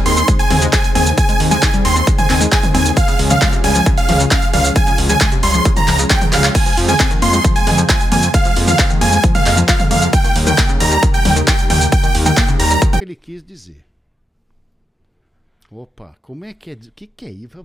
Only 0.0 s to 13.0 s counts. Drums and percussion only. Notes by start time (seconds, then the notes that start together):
0.06 open hi-hat
0.17 closed hi-hat, shaker
0.28 kick, closed hi-hat, shaker
0.39 closed hi-hat, shaker
0.51 open hi-hat, mid tom
0.62 closed hi-hat, shaker
0.73 kick, clap, closed hi-hat, shaker
0.84 closed hi-hat, shaker
0.95 open hi-hat, mid tom
1.06 closed hi-hat, shaker
1.18 kick, closed hi-hat, shaker
1.29 closed hi-hat, shaker
1.40 open hi-hat
1.51 mid tom, shaker
1.62 kick, clap, closed hi-hat, shaker
1.74 closed hi-hat, shaker
1.85 open hi-hat
1.96 closed hi-hat, shaker
2.07 kick, closed hi-hat, shaker
2.19 closed hi-hat, mid tom, shaker
2.30 clap, open hi-hat
2.41 closed hi-hat, shaker
2.52 kick, clap, closed hi-hat, shaker
2.63 closed hi-hat, mid tom, shaker
2.75 open hi-hat, mid tom
2.86 closed hi-hat, shaker
2.97 kick, closed hi-hat, shaker
3.08 closed hi-hat, shaker
3.19 open hi-hat
3.30 mid tom, shaker
3.41 kick, clap, closed hi-hat, shaker
3.53 closed hi-hat, shaker
3.64 open hi-hat
3.75 closed hi-hat, shaker
3.86 kick, closed hi-hat, shaker
3.97 closed hi-hat, shaker
4.09 open hi-hat, mid tom
4.20 closed hi-hat, shaker
4.31 kick, clap, closed hi-hat, shaker
4.42 closed hi-hat, shaker
4.53 open hi-hat, mid tom
4.65 shaker
4.76 kick, closed hi-hat, shaker
4.87 closed hi-hat, shaker
4.98 open hi-hat
5.09 mid tom, shaker
5.21 kick, clap, closed hi-hat, shaker
5.32 closed hi-hat, shaker
5.43 open hi-hat
5.54 closed hi-hat, shaker
5.65 kick, closed hi-hat, shaker
5.77 closed hi-hat, mid tom, shaker
5.88 clap, open hi-hat
5.99 closed hi-hat, shaker
6.10 kick, clap, closed hi-hat, shaker
6.21 closed hi-hat, mid tom, shaker
6.33 clap, open hi-hat, mid tom
6.44 clap, shaker
6.55 kick, closed hi-hat, crash, shaker
6.66 closed hi-hat, shaker
6.77 open hi-hat
6.89 closed hi-hat, mid tom, shaker
7.00 kick, clap, closed hi-hat, shaker
7.11 closed hi-hat, shaker
7.22 open hi-hat
7.33 closed hi-hat, shaker
7.44 kick, closed hi-hat, shaker
7.56 closed hi-hat, shaker
7.67 open hi-hat, mid tom
7.78 closed hi-hat, shaker
7.89 kick, clap, closed hi-hat, shaker
8.00 closed hi-hat, shaker
8.12 open hi-hat, mid tom
8.23 closed hi-hat, shaker
8.34 kick, closed hi-hat, shaker
8.45 closed hi-hat, shaker
8.56 open hi-hat
8.68 closed hi-hat, mid tom, shaker
8.79 kick, clap, closed hi-hat, shaker
8.90 closed hi-hat, shaker
9.01 open hi-hat
9.13 closed hi-hat, shaker
9.24 kick, closed hi-hat, shaker
9.35 closed hi-hat, mid tom, shaker
9.46 clap, open hi-hat
9.57 shaker
9.68 kick, clap, closed hi-hat, shaker
9.80 closed hi-hat, mid tom, shaker
9.91 open hi-hat, mid tom
10.02 closed hi-hat, shaker
10.13 kick, closed hi-hat, shaker
10.24 closed hi-hat, shaker
10.36 open hi-hat
10.47 closed hi-hat, mid tom, shaker
10.58 kick, clap, closed hi-hat, shaker
10.69 closed hi-hat, shaker
10.80 open hi-hat
10.92 closed hi-hat, shaker
11.03 kick, closed hi-hat, shaker
11.14 closed hi-hat, shaker
11.25 open hi-hat, mid tom
11.36 closed hi-hat, shaker
11.47 kick, clap, closed hi-hat, shaker
11.59 closed hi-hat, shaker
11.70 open hi-hat, mid tom
11.81 closed hi-hat, shaker
11.92 kick, closed hi-hat, shaker
12.04 closed hi-hat, shaker
12.15 open hi-hat
12.26 closed hi-hat, mid tom, shaker
12.37 kick, clap, closed hi-hat, shaker
12.48 closed hi-hat, shaker
12.60 open hi-hat
12.71 closed hi-hat, shaker
12.82 kick, closed hi-hat, shaker
12.93 closed hi-hat, mid tom, shaker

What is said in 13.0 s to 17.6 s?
ele quis dizer. Opa, como é que é? O que, que é isso?